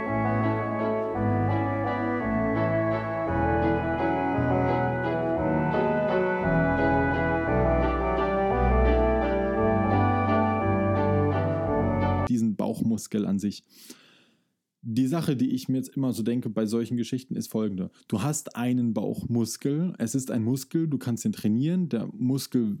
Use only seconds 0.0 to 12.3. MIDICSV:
0, 0, Header, 1, 11, 480
1, 0, Start_track
1, 0, Tempo, 356295
1, 105, Time_signature, 3, 2, 24, 8
1, 5390, Tempo, 347625
1, 14990, Tempo, 357782
1, 16756, End_track
2, 0, Start_track
2, 0, Title_t, "Flute"
2, 0, Program_c, 0, 73
2, 0, Note_on_c, 0, 76, 61
2, 1176, Note_off_c, 0, 76, 0
2, 1543, Note_on_c, 0, 76, 60
2, 4414, Note_on_c, 0, 80, 58
2, 4434, Note_off_c, 0, 76, 0
2, 6961, Note_off_c, 0, 80, 0
2, 7304, Note_on_c, 0, 81, 68
2, 8778, Note_on_c, 0, 80, 72
2, 8799, Note_off_c, 0, 81, 0
2, 10198, Note_on_c, 0, 79, 67
2, 10219, Note_off_c, 0, 80, 0
2, 13080, Note_off_c, 0, 79, 0
2, 13086, Note_on_c, 0, 79, 75
2, 15566, Note_off_c, 0, 79, 0
2, 15944, Note_on_c, 0, 78, 62
2, 16756, Note_off_c, 0, 78, 0
2, 16756, End_track
3, 0, Start_track
3, 0, Title_t, "Oboe"
3, 0, Program_c, 1, 68
3, 0, Note_on_c, 1, 73, 49
3, 1487, Note_off_c, 1, 73, 0
3, 1555, Note_on_c, 1, 74, 56
3, 2971, Note_on_c, 1, 73, 52
3, 2991, Note_off_c, 1, 74, 0
3, 4412, Note_off_c, 1, 73, 0
3, 4420, Note_on_c, 1, 71, 60
3, 6913, Note_off_c, 1, 71, 0
3, 7299, Note_on_c, 1, 71, 68
3, 10195, Note_on_c, 1, 74, 62
3, 10215, Note_off_c, 1, 71, 0
3, 13078, Note_off_c, 1, 74, 0
3, 13084, Note_on_c, 1, 74, 65
3, 15565, Note_off_c, 1, 74, 0
3, 15953, Note_on_c, 1, 74, 66
3, 16756, Note_off_c, 1, 74, 0
3, 16756, End_track
4, 0, Start_track
4, 0, Title_t, "Violin section"
4, 0, Program_c, 2, 48
4, 593, Note_on_c, 2, 73, 47
4, 701, Note_off_c, 2, 73, 0
4, 1068, Note_on_c, 2, 73, 47
4, 1176, Note_off_c, 2, 73, 0
4, 2014, Note_on_c, 2, 74, 45
4, 2122, Note_off_c, 2, 74, 0
4, 2518, Note_on_c, 2, 74, 51
4, 2625, Note_off_c, 2, 74, 0
4, 3452, Note_on_c, 2, 73, 52
4, 3560, Note_off_c, 2, 73, 0
4, 3935, Note_on_c, 2, 73, 57
4, 4043, Note_off_c, 2, 73, 0
4, 4880, Note_on_c, 2, 71, 51
4, 4988, Note_off_c, 2, 71, 0
4, 5380, Note_on_c, 2, 71, 55
4, 5491, Note_off_c, 2, 71, 0
4, 6309, Note_on_c, 2, 71, 54
4, 6420, Note_off_c, 2, 71, 0
4, 6817, Note_on_c, 2, 71, 56
4, 6928, Note_off_c, 2, 71, 0
4, 7775, Note_on_c, 2, 71, 57
4, 7885, Note_off_c, 2, 71, 0
4, 8278, Note_on_c, 2, 71, 63
4, 8388, Note_off_c, 2, 71, 0
4, 9211, Note_on_c, 2, 71, 65
4, 9322, Note_off_c, 2, 71, 0
4, 9706, Note_on_c, 2, 71, 62
4, 9816, Note_off_c, 2, 71, 0
4, 10642, Note_on_c, 2, 74, 56
4, 10752, Note_off_c, 2, 74, 0
4, 11137, Note_on_c, 2, 74, 69
4, 11247, Note_off_c, 2, 74, 0
4, 12096, Note_on_c, 2, 74, 62
4, 12206, Note_off_c, 2, 74, 0
4, 12596, Note_on_c, 2, 74, 57
4, 12707, Note_off_c, 2, 74, 0
4, 13535, Note_on_c, 2, 74, 61
4, 13646, Note_off_c, 2, 74, 0
4, 14038, Note_on_c, 2, 74, 58
4, 14149, Note_off_c, 2, 74, 0
4, 14985, Note_on_c, 2, 74, 61
4, 15093, Note_off_c, 2, 74, 0
4, 15473, Note_on_c, 2, 74, 57
4, 15580, Note_off_c, 2, 74, 0
4, 16394, Note_on_c, 2, 74, 53
4, 16502, Note_off_c, 2, 74, 0
4, 16756, End_track
5, 0, Start_track
5, 0, Title_t, "Violin section"
5, 0, Program_c, 3, 48
5, 589, Note_on_c, 3, 64, 50
5, 697, Note_off_c, 3, 64, 0
5, 1076, Note_on_c, 3, 64, 45
5, 1184, Note_off_c, 3, 64, 0
5, 2030, Note_on_c, 3, 64, 46
5, 2137, Note_off_c, 3, 64, 0
5, 2519, Note_on_c, 3, 64, 43
5, 2627, Note_off_c, 3, 64, 0
5, 3450, Note_on_c, 3, 69, 50
5, 3557, Note_off_c, 3, 69, 0
5, 3937, Note_on_c, 3, 69, 46
5, 4044, Note_off_c, 3, 69, 0
5, 4879, Note_on_c, 3, 68, 49
5, 4987, Note_off_c, 3, 68, 0
5, 5379, Note_on_c, 3, 68, 49
5, 5489, Note_off_c, 3, 68, 0
5, 6325, Note_on_c, 3, 68, 55
5, 6436, Note_off_c, 3, 68, 0
5, 6825, Note_on_c, 3, 68, 50
5, 6935, Note_off_c, 3, 68, 0
5, 7781, Note_on_c, 3, 69, 61
5, 7891, Note_off_c, 3, 69, 0
5, 8282, Note_on_c, 3, 69, 59
5, 8392, Note_off_c, 3, 69, 0
5, 9230, Note_on_c, 3, 68, 59
5, 9341, Note_off_c, 3, 68, 0
5, 9726, Note_on_c, 3, 68, 52
5, 9836, Note_off_c, 3, 68, 0
5, 10672, Note_on_c, 3, 67, 60
5, 10783, Note_off_c, 3, 67, 0
5, 11158, Note_on_c, 3, 67, 54
5, 11268, Note_off_c, 3, 67, 0
5, 12103, Note_on_c, 3, 67, 62
5, 12214, Note_off_c, 3, 67, 0
5, 12619, Note_on_c, 3, 67, 53
5, 12729, Note_off_c, 3, 67, 0
5, 13564, Note_on_c, 3, 67, 53
5, 13674, Note_off_c, 3, 67, 0
5, 14055, Note_on_c, 3, 67, 54
5, 14166, Note_off_c, 3, 67, 0
5, 15001, Note_on_c, 3, 67, 54
5, 15108, Note_off_c, 3, 67, 0
5, 15499, Note_on_c, 3, 67, 53
5, 15606, Note_off_c, 3, 67, 0
5, 16410, Note_on_c, 3, 69, 50
5, 16517, Note_off_c, 3, 69, 0
5, 16756, End_track
6, 0, Start_track
6, 0, Title_t, "Viola section"
6, 0, Program_c, 4, 48
6, 595, Note_on_c, 4, 61, 46
6, 703, Note_off_c, 4, 61, 0
6, 1079, Note_on_c, 4, 61, 47
6, 1187, Note_off_c, 4, 61, 0
6, 2036, Note_on_c, 4, 64, 54
6, 2144, Note_off_c, 4, 64, 0
6, 2519, Note_on_c, 4, 64, 45
6, 2626, Note_off_c, 4, 64, 0
6, 3442, Note_on_c, 4, 64, 53
6, 3549, Note_off_c, 4, 64, 0
6, 3945, Note_on_c, 4, 64, 58
6, 4053, Note_off_c, 4, 64, 0
6, 4889, Note_on_c, 4, 64, 49
6, 4997, Note_off_c, 4, 64, 0
6, 5400, Note_on_c, 4, 64, 51
6, 5510, Note_off_c, 4, 64, 0
6, 6334, Note_on_c, 4, 64, 59
6, 6444, Note_off_c, 4, 64, 0
6, 6824, Note_on_c, 4, 64, 59
6, 6935, Note_off_c, 4, 64, 0
6, 7788, Note_on_c, 4, 66, 59
6, 7898, Note_off_c, 4, 66, 0
6, 8297, Note_on_c, 4, 66, 64
6, 8408, Note_off_c, 4, 66, 0
6, 9245, Note_on_c, 4, 64, 56
6, 9355, Note_off_c, 4, 64, 0
6, 9737, Note_on_c, 4, 64, 59
6, 9848, Note_off_c, 4, 64, 0
6, 10675, Note_on_c, 4, 62, 62
6, 10786, Note_off_c, 4, 62, 0
6, 11165, Note_on_c, 4, 62, 62
6, 11276, Note_off_c, 4, 62, 0
6, 12105, Note_on_c, 4, 62, 64
6, 12215, Note_off_c, 4, 62, 0
6, 12605, Note_on_c, 4, 62, 58
6, 12715, Note_off_c, 4, 62, 0
6, 13561, Note_on_c, 4, 62, 59
6, 13671, Note_off_c, 4, 62, 0
6, 14070, Note_on_c, 4, 62, 58
6, 14181, Note_off_c, 4, 62, 0
6, 15006, Note_on_c, 4, 62, 58
6, 15113, Note_off_c, 4, 62, 0
6, 15505, Note_on_c, 4, 62, 57
6, 15612, Note_off_c, 4, 62, 0
6, 16428, Note_on_c, 4, 62, 54
6, 16535, Note_off_c, 4, 62, 0
6, 16756, End_track
7, 0, Start_track
7, 0, Title_t, "Clarinet"
7, 0, Program_c, 5, 71
7, 101, Note_on_c, 5, 64, 56
7, 1076, Note_off_c, 5, 64, 0
7, 1082, Note_on_c, 5, 66, 57
7, 1535, Note_on_c, 5, 64, 67
7, 1555, Note_off_c, 5, 66, 0
7, 2014, Note_off_c, 5, 64, 0
7, 2021, Note_on_c, 5, 64, 57
7, 2980, Note_on_c, 5, 61, 66
7, 3001, Note_off_c, 5, 64, 0
7, 3442, Note_on_c, 5, 64, 64
7, 3462, Note_off_c, 5, 61, 0
7, 4413, Note_off_c, 5, 64, 0
7, 4421, Note_on_c, 5, 64, 66
7, 4876, Note_on_c, 5, 59, 57
7, 4896, Note_off_c, 5, 64, 0
7, 5387, Note_on_c, 5, 61, 68
7, 5408, Note_off_c, 5, 59, 0
7, 6323, Note_on_c, 5, 59, 59
7, 6344, Note_off_c, 5, 61, 0
7, 7276, Note_off_c, 5, 59, 0
7, 7284, Note_on_c, 5, 63, 75
7, 7766, Note_off_c, 5, 63, 0
7, 7782, Note_on_c, 5, 59, 64
7, 8419, Note_off_c, 5, 59, 0
7, 8762, Note_on_c, 5, 61, 80
7, 9669, Note_off_c, 5, 61, 0
7, 9707, Note_on_c, 5, 59, 59
7, 10161, Note_off_c, 5, 59, 0
7, 10170, Note_on_c, 5, 62, 75
7, 10643, Note_off_c, 5, 62, 0
7, 10653, Note_on_c, 5, 67, 76
7, 12082, Note_on_c, 5, 64, 84
7, 12103, Note_off_c, 5, 67, 0
7, 13565, Note_on_c, 5, 62, 65
7, 13586, Note_off_c, 5, 64, 0
7, 14034, Note_off_c, 5, 62, 0
7, 14042, Note_on_c, 5, 62, 66
7, 14502, Note_off_c, 5, 62, 0
7, 14513, Note_on_c, 5, 64, 73
7, 14991, Note_on_c, 5, 62, 63
7, 15011, Note_off_c, 5, 64, 0
7, 15493, Note_on_c, 5, 59, 66
7, 15513, Note_off_c, 5, 62, 0
7, 15956, Note_on_c, 5, 62, 77
7, 15976, Note_off_c, 5, 59, 0
7, 16756, Note_off_c, 5, 62, 0
7, 16756, End_track
8, 0, Start_track
8, 0, Title_t, "Bassoon"
8, 0, Program_c, 6, 70
8, 99, Note_on_c, 6, 61, 76
8, 322, Note_off_c, 6, 61, 0
8, 330, Note_on_c, 6, 59, 66
8, 564, Note_on_c, 6, 57, 72
8, 585, Note_off_c, 6, 59, 0
8, 828, Note_on_c, 6, 56, 65
8, 848, Note_off_c, 6, 57, 0
8, 1070, Note_on_c, 6, 57, 69
8, 1091, Note_off_c, 6, 56, 0
8, 1539, Note_off_c, 6, 57, 0
8, 1545, Note_on_c, 6, 59, 73
8, 2017, Note_on_c, 6, 61, 74
8, 2037, Note_off_c, 6, 59, 0
8, 2496, Note_on_c, 6, 59, 73
8, 2516, Note_off_c, 6, 61, 0
8, 2966, Note_off_c, 6, 59, 0
8, 2971, Note_on_c, 6, 57, 69
8, 3433, Note_off_c, 6, 57, 0
8, 3441, Note_on_c, 6, 52, 75
8, 3915, Note_off_c, 6, 52, 0
8, 3923, Note_on_c, 6, 52, 70
8, 4397, Note_off_c, 6, 52, 0
8, 4403, Note_on_c, 6, 49, 86
8, 4645, Note_on_c, 6, 50, 69
8, 4666, Note_off_c, 6, 49, 0
8, 5127, Note_on_c, 6, 52, 75
8, 5148, Note_off_c, 6, 50, 0
8, 5374, Note_off_c, 6, 52, 0
8, 5382, Note_on_c, 6, 54, 79
8, 5846, Note_off_c, 6, 54, 0
8, 5864, Note_on_c, 6, 56, 90
8, 6089, Note_on_c, 6, 54, 83
8, 6110, Note_off_c, 6, 56, 0
8, 6576, Note_off_c, 6, 54, 0
8, 6831, Note_on_c, 6, 52, 78
8, 7280, Note_on_c, 6, 54, 91
8, 7300, Note_off_c, 6, 52, 0
8, 7773, Note_off_c, 6, 54, 0
8, 7783, Note_on_c, 6, 56, 86
8, 8287, Note_on_c, 6, 54, 89
8, 8307, Note_off_c, 6, 56, 0
8, 8757, Note_on_c, 6, 52, 92
8, 8778, Note_off_c, 6, 54, 0
8, 9217, Note_off_c, 6, 52, 0
8, 9225, Note_on_c, 6, 49, 75
8, 9723, Note_on_c, 6, 52, 89
8, 9744, Note_off_c, 6, 49, 0
8, 10200, Note_on_c, 6, 50, 96
8, 10220, Note_off_c, 6, 52, 0
8, 10414, Note_off_c, 6, 50, 0
8, 10422, Note_on_c, 6, 52, 84
8, 10928, Note_on_c, 6, 54, 83
8, 10949, Note_off_c, 6, 52, 0
8, 11152, Note_off_c, 6, 54, 0
8, 11160, Note_on_c, 6, 55, 86
8, 11615, Note_on_c, 6, 59, 95
8, 11636, Note_off_c, 6, 55, 0
8, 11877, Note_on_c, 6, 57, 98
8, 11898, Note_off_c, 6, 59, 0
8, 12603, Note_on_c, 6, 55, 84
8, 12624, Note_off_c, 6, 57, 0
8, 13063, Note_off_c, 6, 55, 0
8, 13072, Note_on_c, 6, 57, 87
8, 13465, Note_on_c, 6, 61, 63
8, 13486, Note_off_c, 6, 57, 0
8, 13560, Note_on_c, 6, 59, 88
8, 13581, Note_off_c, 6, 61, 0
8, 14043, Note_off_c, 6, 59, 0
8, 14052, Note_on_c, 6, 57, 81
8, 14506, Note_on_c, 6, 55, 82
8, 14527, Note_off_c, 6, 57, 0
8, 14989, Note_on_c, 6, 50, 76
8, 15009, Note_off_c, 6, 55, 0
8, 15480, Note_on_c, 6, 52, 85
8, 15500, Note_off_c, 6, 50, 0
8, 15945, Note_on_c, 6, 50, 73
8, 15965, Note_off_c, 6, 52, 0
8, 16161, Note_on_c, 6, 54, 79
8, 16181, Note_off_c, 6, 50, 0
8, 16657, Note_on_c, 6, 55, 74
8, 16678, Note_off_c, 6, 54, 0
8, 16756, Note_off_c, 6, 55, 0
8, 16756, End_track
9, 0, Start_track
9, 0, Title_t, "French horn section"
9, 0, Program_c, 7, 60
9, 83, Note_on_c, 7, 61, 63
9, 316, Note_on_c, 7, 59, 55
9, 326, Note_off_c, 7, 61, 0
9, 549, Note_on_c, 7, 57, 59
9, 567, Note_off_c, 7, 59, 0
9, 816, Note_off_c, 7, 57, 0
9, 830, Note_on_c, 7, 56, 57
9, 1076, Note_off_c, 7, 56, 0
9, 1076, Note_on_c, 7, 57, 62
9, 1525, Note_on_c, 7, 59, 64
9, 1542, Note_off_c, 7, 57, 0
9, 2009, Note_off_c, 7, 59, 0
9, 2026, Note_on_c, 7, 61, 71
9, 2501, Note_on_c, 7, 59, 69
9, 2512, Note_off_c, 7, 61, 0
9, 2959, Note_off_c, 7, 59, 0
9, 2986, Note_on_c, 7, 57, 65
9, 3452, Note_on_c, 7, 52, 65
9, 3454, Note_off_c, 7, 57, 0
9, 3916, Note_off_c, 7, 52, 0
9, 3933, Note_on_c, 7, 52, 72
9, 4402, Note_off_c, 7, 52, 0
9, 4413, Note_on_c, 7, 49, 65
9, 4636, Note_on_c, 7, 50, 53
9, 4646, Note_off_c, 7, 49, 0
9, 5138, Note_off_c, 7, 50, 0
9, 5147, Note_on_c, 7, 52, 62
9, 5387, Note_on_c, 7, 54, 71
9, 5392, Note_off_c, 7, 52, 0
9, 5838, Note_on_c, 7, 56, 74
9, 5859, Note_off_c, 7, 54, 0
9, 6073, Note_off_c, 7, 56, 0
9, 6075, Note_on_c, 7, 54, 74
9, 6832, Note_off_c, 7, 54, 0
9, 6843, Note_on_c, 7, 52, 76
9, 7299, Note_on_c, 7, 54, 69
9, 7309, Note_off_c, 7, 52, 0
9, 7763, Note_on_c, 7, 56, 78
9, 7783, Note_off_c, 7, 54, 0
9, 8253, Note_on_c, 7, 54, 82
9, 8276, Note_off_c, 7, 56, 0
9, 8739, Note_on_c, 7, 52, 79
9, 8740, Note_off_c, 7, 54, 0
9, 9199, Note_on_c, 7, 49, 76
9, 9209, Note_off_c, 7, 52, 0
9, 9702, Note_on_c, 7, 52, 74
9, 9707, Note_off_c, 7, 49, 0
9, 10158, Note_on_c, 7, 50, 77
9, 10170, Note_off_c, 7, 52, 0
9, 10399, Note_off_c, 7, 50, 0
9, 10405, Note_on_c, 7, 52, 64
9, 10893, Note_off_c, 7, 52, 0
9, 10912, Note_on_c, 7, 54, 76
9, 11144, Note_on_c, 7, 55, 88
9, 11154, Note_off_c, 7, 54, 0
9, 11613, Note_on_c, 7, 59, 83
9, 11618, Note_off_c, 7, 55, 0
9, 11826, Note_on_c, 7, 57, 71
9, 11851, Note_off_c, 7, 59, 0
9, 12571, Note_on_c, 7, 55, 86
9, 12590, Note_off_c, 7, 57, 0
9, 13058, Note_off_c, 7, 55, 0
9, 13062, Note_on_c, 7, 57, 74
9, 13533, Note_off_c, 7, 57, 0
9, 13554, Note_on_c, 7, 59, 83
9, 14037, Note_off_c, 7, 59, 0
9, 14047, Note_on_c, 7, 57, 75
9, 14505, Note_off_c, 7, 57, 0
9, 14507, Note_on_c, 7, 55, 66
9, 14987, Note_off_c, 7, 55, 0
9, 14997, Note_on_c, 7, 50, 68
9, 15482, Note_off_c, 7, 50, 0
9, 15489, Note_on_c, 7, 52, 72
9, 15942, Note_off_c, 7, 52, 0
9, 15950, Note_on_c, 7, 50, 60
9, 16052, Note_off_c, 7, 50, 0
9, 16184, Note_on_c, 7, 54, 60
9, 16662, Note_off_c, 7, 54, 0
9, 16665, Note_on_c, 7, 55, 58
9, 16756, Note_off_c, 7, 55, 0
9, 16756, End_track
10, 0, Start_track
10, 0, Title_t, "Cello section"
10, 0, Program_c, 8, 48
10, 109, Note_on_c, 8, 45, 52
10, 502, Note_off_c, 8, 45, 0
10, 1541, Note_on_c, 8, 44, 53
10, 1933, Note_off_c, 8, 44, 0
10, 2971, Note_on_c, 8, 45, 51
10, 3363, Note_off_c, 8, 45, 0
10, 4414, Note_on_c, 8, 40, 52
10, 4808, Note_off_c, 8, 40, 0
10, 5861, Note_on_c, 8, 40, 62
10, 6251, Note_off_c, 8, 40, 0
10, 7300, Note_on_c, 8, 39, 66
10, 7699, Note_off_c, 8, 39, 0
10, 8750, Note_on_c, 8, 40, 69
10, 9142, Note_off_c, 8, 40, 0
10, 10187, Note_on_c, 8, 47, 65
10, 10578, Note_off_c, 8, 47, 0
10, 11634, Note_on_c, 8, 47, 60
10, 12025, Note_off_c, 8, 47, 0
10, 13084, Note_on_c, 8, 43, 61
10, 13471, Note_off_c, 8, 43, 0
10, 14520, Note_on_c, 8, 43, 61
10, 14909, Note_off_c, 8, 43, 0
10, 15954, Note_on_c, 8, 42, 66
10, 16339, Note_off_c, 8, 42, 0
10, 16756, End_track
11, 0, Start_track
11, 0, Title_t, "Double bass section"
11, 0, Program_c, 10, 48
11, 110, Note_on_c, 10, 33, 56
11, 503, Note_off_c, 10, 33, 0
11, 1543, Note_on_c, 10, 32, 66
11, 1934, Note_off_c, 10, 32, 0
11, 2984, Note_on_c, 10, 33, 58
11, 3370, Note_off_c, 10, 33, 0
11, 4409, Note_on_c, 10, 28, 60
11, 4805, Note_off_c, 10, 28, 0
11, 5843, Note_on_c, 10, 28, 68
11, 6242, Note_off_c, 10, 28, 0
11, 7282, Note_on_c, 10, 39, 69
11, 7690, Note_off_c, 10, 39, 0
11, 8744, Note_on_c, 10, 28, 68
11, 9139, Note_off_c, 10, 28, 0
11, 10181, Note_on_c, 10, 35, 75
11, 10575, Note_off_c, 10, 35, 0
11, 11624, Note_on_c, 10, 35, 71
11, 12020, Note_off_c, 10, 35, 0
11, 13084, Note_on_c, 10, 31, 73
11, 13471, Note_off_c, 10, 31, 0
11, 14513, Note_on_c, 10, 31, 74
11, 14906, Note_off_c, 10, 31, 0
11, 15938, Note_on_c, 10, 30, 69
11, 16330, Note_off_c, 10, 30, 0
11, 16756, End_track
0, 0, End_of_file